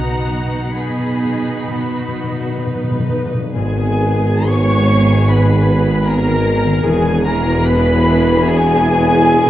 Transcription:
Already playing: B1 B2 B3 D#4 F#4 F#5 A#5
0.07 B2
0.15 B2
0.24 B2
0.29 F#3
0.39 B2
0.48 B2
0.57 B2
0.73 B2 B3 D#4 G#4 B5
0.83 B2
0.90 B2
0.99 B2
1.17 B2
1.22 B2 D#4
1.34 B2
1.43 B2
1.51 B2
1.59 B2
1.68 B2 F#4
1.75 B2
1.82 B2
1.92 B2
2.00 B2
2.08 B2
2.15 B2 F#3
2.23 B2
2.32 B2
2.41 B2
2.48 B2
2.58 B2 B4
2.62 B3
2.67 B2
2.75 B2
2.84 B2
2.91 B2
3.00 B2
3.09 B2 D#4
3.17 B2
3.26 B2
3.34 B2
3.42 B2
3.53 G#1 G#2 D#3 B3 G#4 G#5
3.76 D#3
4.00 B3
4.24 D#4
4.47 G#4 C#5 C#6
4.70 B4
4.90 D#5
5.10 G#5
5.30 B4 D#5 B5
5.49 G#5
5.69 D#5
5.88 G#4
6.06 D#4 A#4 A#5
6.27 D#3
6.46 B3
6.65 D#3
6.82 E1 E2 E3 B3 G#4 G#5
7.04 B2
7.24 B3 A#4 A#5
7.46 E4
7.66 B4 B5
7.86 E4
8.07 E5
8.27 B5
8.45 G#4 E5 G#5
8.66 B5
8.86 E5
9.06 B4
9.27 E4
9.45 B2

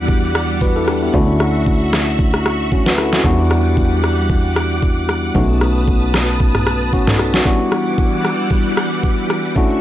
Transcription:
Already playing: E2 G3 B3 D4 E4 F#4 F#5 D6
0.09 kick, shaker
0.23 shaker
0.35 cross-stick, shaker
0.49 shaker
0.61 F#4 B4, kick, shaker
0.76 E4 A4, shaker
0.88 D4 G4, cross-stick, shaker
1.02 B3 E4, shaker
1.13 D2 A3 C#4 D4 E4 F#4 E5 C#6, kick, shaker
1.28 shaker
1.39 cross-stick, shaker
1.54 shaker
1.66 kick, shaker
1.81 shaker
1.93 cross-stick, snare, shaker
2.07 shaker
2.19 kick, shaker
2.34 cross-stick, shaker
2.46 cross-stick, shaker
2.59 shaker
2.72 C#4 F#4, kick, shaker
2.86 F#4 B4, snare, shaker
2.98 E4 A4, cross-stick, shaker
3.13 C#4 F#4, snare, shaker
3.24 E2 G3 B3 D4 E4 F#4 F#5 D6, kick, shaker
3.38 shaker
3.50 cross-stick, shaker
3.65 shaker
3.77 kick, shaker
3.91 shaker
4.04 cross-stick, shaker
4.18 shaker
4.30 kick, shaker
4.45 shaker
4.56 cross-stick, shaker
4.70 shaker
4.82 kick, shaker
4.97 shaker
5.09 cross-stick, shaker
5.24 shaker
5.34 B1 A3 B3 C#4 D#4 F#4 B4 A5 D#6, kick, shaker
5.49 shaker
5.60 cross-stick, shaker
5.76 shaker
5.87 kick, shaker
6.02 shaker
6.14 cross-stick, snare, shaker
6.28 shaker
6.40 kick, shaker
6.55 cross-stick, mid tom, shaker
6.67 cross-stick, shaker
6.80 shaker
6.93 C#4 F#4, kick, shaker
7.07 D#4 A4, snare, mid tom, shaker
7.19 cross-stick, shaker
7.34 C#4 F#4, snare, shaker
7.45 E3 G3 B3 D4 E4 F#4 F#5 D6, kick, shaker
7.59 shaker
7.71 cross-stick, shaker
7.86 shaker
7.98 kick, shaker
8.12 shaker
8.25 cross-stick, shaker
8.39 shaker
8.51 kick, shaker
8.66 shaker
8.77 cross-stick, shaker
8.91 shaker
9.03 kick, shaker
9.18 shaker
9.30 cross-stick, shaker
9.45 shaker
9.55 D3 A3 C#4 D4 E4 F#4 E5 C#6, kick, shaker
9.70 shaker

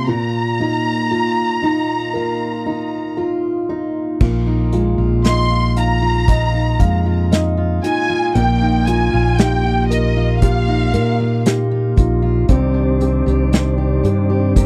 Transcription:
Already playing: A#3 C4 F4
0.07 A#2 A#5
0.60 A#3 D#4
1.11 F4
1.62 D#4
2.13 F4 A#4
2.66 D#4
3.17 F4
3.69 D#4
4.20 A#1 A#2 A#3 F4, kick, crash
4.47 D#4
4.72 G#3 F4, closed hi-hat
4.98 A#1 F4
5.24 D#4 D#5 C6, snare, closed hi-hat
5.50 F4
5.76 D#4 F5 A#5, closed hi-hat
6.02 F4
6.28 A#2 F4 D#5, kick, closed hi-hat
6.54 D#4
6.79 F2 G#3 F5, kick, closed hi-hat
7.06 F4
7.31 D#4 D#5, snare, closed hi-hat
7.57 F4
7.83 D#4 F4 G#5, closed hi-hat
8.09 F4
8.35 A#1 A#2 A#3 F4 G5, closed hi-hat
8.61 D#4
8.87 A#3 F4 G#5, closed hi-hat
9.13 A#1 F4
9.37 D#4 G4 G5, snare, closed hi-hat
9.65 F4
9.88 D#4 A#4 D#5, closed hi-hat
10.17 F4
10.41 A#2 F4 G4 F5, kick, closed hi-hat
10.68 D#4
10.94 A#2 A#3 A#4, closed hi-hat
11.20 F4
11.46 D#4 G4, snare, closed hi-hat
11.71 F4
11.96 A#1 D#4 F4, kick, closed hi-hat
12.22 F4
12.48 C2 C3 D#3 C4 D4 G4, kick, closed hi-hat
12.74 D4
13.00 C4 G4, closed hi-hat
13.26 C2 G4, closed hi-hat
13.52 C4 D4, snare, closed hi-hat
13.78 G4
14.03 G2 D4 G4, closed hi-hat
14.30 G4
14.56 C3 A#3 C4 G4, kick, closed hi-hat

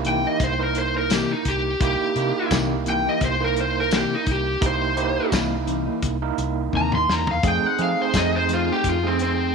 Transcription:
Already playing: C2 A#3 D#4 E4 G4
0.04 C3 E3 A#3 D#4 G5, closed hi-hat
0.23 E3 A#3 D#4 D#5
0.40 C2 C5, kick, closed hi-hat
0.59 A#3 D#4 E4 A#4
0.75 closed hi-hat
0.79 C5
0.98 A#4
1.10 C3 E3 A#3 D#4 G4, snare, closed hi-hat, tambourine
1.33 D#4
1.45 C2 G4, kick, closed hi-hat
1.80 C2 A#3 D#4 E4 G4, kick, closed hi-hat
2.16 C3 A#3 D#4 E4 G4, closed hi-hat
2.51 C2 C3 E3 A#3 D#4 E4 G4, kick, snare, closed hi-hat, tambourine
2.86 C3 E3 A#3 D#4 G5, closed hi-hat
3.05 E3 A#3 D#4 D#5
3.21 C2, kick, closed hi-hat
3.25 C5
3.40 A#3 D#4 E4 A#4
3.56 closed hi-hat
3.60 C5
3.80 A#4
3.91 C3 E3 A#3 D#4, snare, closed hi-hat, tambourine
3.97 G4
4.15 D#4
4.26 C2, kick, closed hi-hat
4.31 G4
4.61 C2 A#3 D#4 E4 G4, kick, closed hi-hat
4.66 C5
4.97 A#3 D#4 E4 G4, closed hi-hat
5.32 C2 C3 E3 A#3 D#4 E4 A#4, kick, snare, closed hi-hat, tambourine
5.67 C3 E3 A#3 D#4, closed hi-hat
5.86 E3 A#3 D#4
6.02 C2, kick, closed hi-hat
6.22 A#3 D#4 E4 A#4
6.38 C2, closed hi-hat
6.73 D#2 C3 E3 A#3 D#4, kick
6.77 A#5
6.92 C6, mid tom
7.08 E2 A#5, snare
7.27 F5, floor tom
7.43 F2 F3 A3 C4 D#4 G#4, kick, closed hi-hat
7.47 G5
7.63 F#5, muted fingered electric bass stroke
7.79 F3 A3 C4 D#4 G#4 F5, closed hi-hat
8.02 C5
8.13 F2 F3 A3 C4 D#4 G#4, kick, snare, closed hi-hat, tambourine
8.18 D#5
8.36 C5
8.49 F3 A3 D#4 G#4, closed hi-hat
8.53 F4
8.68 A3 D#4 G#4
8.72 G4
8.84 F2, kick, closed hi-hat
8.89 F4
9.03 A3 C4 D#4 G#4
9.19 C4, closed hi-hat

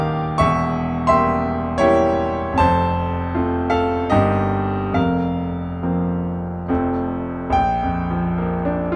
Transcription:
Already playing: D#1 D#2 D#3 A#3 G4 A#4 F5 G5 D6 D#6
0.38 E1 E2 E5 C#6
1.07 G3 A#3 G4 E5 C6
1.78 G3 A#3 E4 G4 C#5
2.53 F1
2.58 F2 C5 A5
3.34 A3 C4 F4
3.70 A4 F5
4.10 G1 G2 A#3 D#4 G4 D#5
4.92 F2 A#4 F5
4.96 F1
5.83 F3 A#3 C4
6.68 F1 F2 F3 A3 C4
7.50 A#1 G5
7.83 F2
8.11 F3
8.38 A#3
8.65 D4
8.92 F4

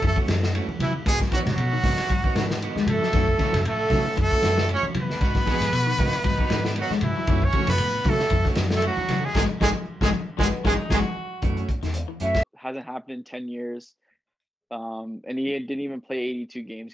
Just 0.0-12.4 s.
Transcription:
0.02 F#2 E3, muted clean electric guitar stroke, kick, ride bell, high conga
0.07 A3 A4
0.16 E3 A3 C#4 F#4, kick
0.27 F#2, muted clean electric guitar stroke, snare, ride bell, high conga
0.43 F#3, snare
0.54 E3 A3 C#4 F#4, ride bell
0.67 muted fingered electric bass stroke, muted clean electric guitar stroke, high conga
0.79 E3 F#3 E4, muted clean electric guitar stroke, ride bell, low conga
1.06 G#2 D#3 G#3 B3 F#4 G#4, muted clean electric guitar stroke, kick, snare, ride bell
1.20 F#3, muted clean electric guitar stroke, kick, snare
1.31 D#3 E3 B3 D#4 F#4, kick, ride bell, high conga
1.36 F#3
1.45 G#2 F#3 F#4, muted clean electric guitar stroke, snare, ride bell, high conga, low conga
1.57 B2, ride bell
1.73 D#3, muted clean electric guitar stroke
1.84 G#2 D#3 B3 D#4 F#4, kick, snare, open hi-hat, high conga, low conga
1.98 muted clean electric guitar stroke, snare, ride bell
2.09 G#2 F#3, muted clean electric guitar stroke, kick, ride bell
2.24 D#3 B3 D#4 F#4, kick
2.35 G#2 D#3, muted clean electric guitar stroke, snare, ride bell, high conga
2.50 snare
2.62 D#3 B3 D#4 F#4, ride bell
2.76 G#3, muted fingered electric bass stroke, muted clean electric guitar stroke, snare, high conga
2.87 G#2 A4, muted clean electric guitar stroke, ride bell, high conga, low conga
2.92 A3
3.02 F#3, snare
3.13 F#2 D#3 E3 A3 C#4 F#4, kick, snare, ride bell
3.28 muted clean electric guitar stroke, kick
3.38 C#3 E3 A3 C#4, kick, snare, ride bell, high conga
3.42 F#4
3.53 F#2, muted clean electric guitar stroke, snare, ride bell, high conga, low conga
3.65 A2 A3 A4, ride bell
3.81 muted clean electric guitar stroke
3.90 D#3 F#3 A3 C#4 F#4, muted clean electric guitar stroke, kick, snare, open hi-hat, high conga, low conga
4.07 muted clean electric guitar stroke
4.17 F#2 E3, muted clean electric guitar stroke, kick, ride bell
4.22 A3 A4
4.31 E3 A3 C#4 F#4, kick
4.42 F#2, muted clean electric guitar stroke, snare, ride bell, high conga
4.58 F#3, snare
4.69 E3 A3 C#4 F#4, ride bell
4.74 C#4 C#5
4.83 muted fingered electric bass stroke, muted clean electric guitar stroke, high conga
4.94 E3 F#3, muted clean electric guitar stroke, ride bell, low conga
4.99 B3 B4
5.10 snare
5.21 G#2 B3 D#4 F#4, muted clean electric guitar stroke, kick, snare, ride bell
5.35 F#3, muted clean electric guitar stroke, kick, snare
5.46 E3 B3 D#4 F#4 G#4, muted clean electric guitar stroke, kick, snare, ride bell, high conga
5.60 G#2, muted clean electric guitar stroke, snare, ride bell, high conga
5.73 B2 F#4, ride bell
5.87 D#3 F#4, muted clean electric guitar stroke
5.98 G#2 D#3 B3 D#4 F#4, kick, open hi-hat, high conga, low conga
6.13 muted clean electric guitar stroke, ride bell
6.24 G#2 F#3 D#4, muted clean electric guitar stroke, kick, ride bell, high conga
6.39 D#3 B3 D#4 F#4, kick
6.50 G#2 D#3, muted clean electric guitar stroke, snare, ride bell, high conga
6.65 snare
6.76 D#3 B3 D#4 F#4, ride bell
6.80 F#3 F#4
6.90 G#3, muted fingered electric bass stroke, muted clean electric guitar stroke, snare, high conga
7.01 G#2 E4, muted clean electric guitar stroke, ride bell, low conga
7.06 E3
7.17 F#3
7.27 F#2 D#3 E3 A3 C#4 F#4, kick, ride bell
7.42 C#5, muted clean electric guitar stroke, kick
7.48 C#4
7.53 C#3 E3 A3 C#4 F#4, kick, ride bell, high conga
7.67 F#2 B4, muted clean electric guitar stroke, snare, ride bell, high conga, low conga
7.73 B3
7.78 A2, ride bell
7.95 muted clean electric guitar stroke
8.04 D#3 E3 F#3 A3 C#4 F#4, kick, open hi-hat, high conga, low conga
8.09 A3 A4
8.19 muted clean electric guitar stroke, snare
8.30 F#2 E3, muted clean electric guitar stroke, kick, ride bell
8.45 E3 A3 C#4 F#4, kick, snare
8.55 F#2, muted clean electric guitar stroke, snare, ride bell, high conga
8.71 F#3, snare
8.76 A3 A4
8.82 E3 A3 C#4 F#4, ride bell
8.87 F#3 F#4
8.97 muted clean electric guitar stroke, muted fingered electric bass stroke, high conga
9.09 E3 F#3, muted clean electric guitar stroke, snare, ride bell, low conga
9.25 G#3 G#4
9.35 G#1 D#3 F#3 G#3 B3 D#4 G#4, kick, snare, high conga
9.61 G#1 D#3 F#3 G#3 B3 D#4 G#4, kick, snare, high conga
10.01 G#1 D#3 F#3 G#3 B3 D#4 G#4, kick, snare, high conga
10.38 G#1 D#3 F#3 G#3 B3 D#4 G#4, kick, snare, high conga
10.64 G#1 D#3 F#3 G#3 B3 D#4 G#4, kick, snare, high conga
10.90 G#1 D#3 F#3 G#3 B3 D#4 F#4 G#4, kick, snare, high conga
11.42 F#2 E3 A3 F#4, muted clean electric guitar stroke, kick, closed hi-hat
11.57 A3 C#4 F#4, closed hi-hat
11.69 muted clean electric guitar stroke, kick, closed hi-hat
11.83 E2 D#3, snare, closed hi-hat
11.94 muted clean electric guitar stroke, closed hi-hat
12.08 E3, muted clean electric guitar stroke
12.20 F#2 E3 A3 C#4 F#4 E5, closed hi-hat
12.34 muted clean electric guitar stroke, kick, snare, closed hi-hat

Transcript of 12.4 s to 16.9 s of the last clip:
Hasn't happened in 10 years. Um, and he didn't even play 82 games.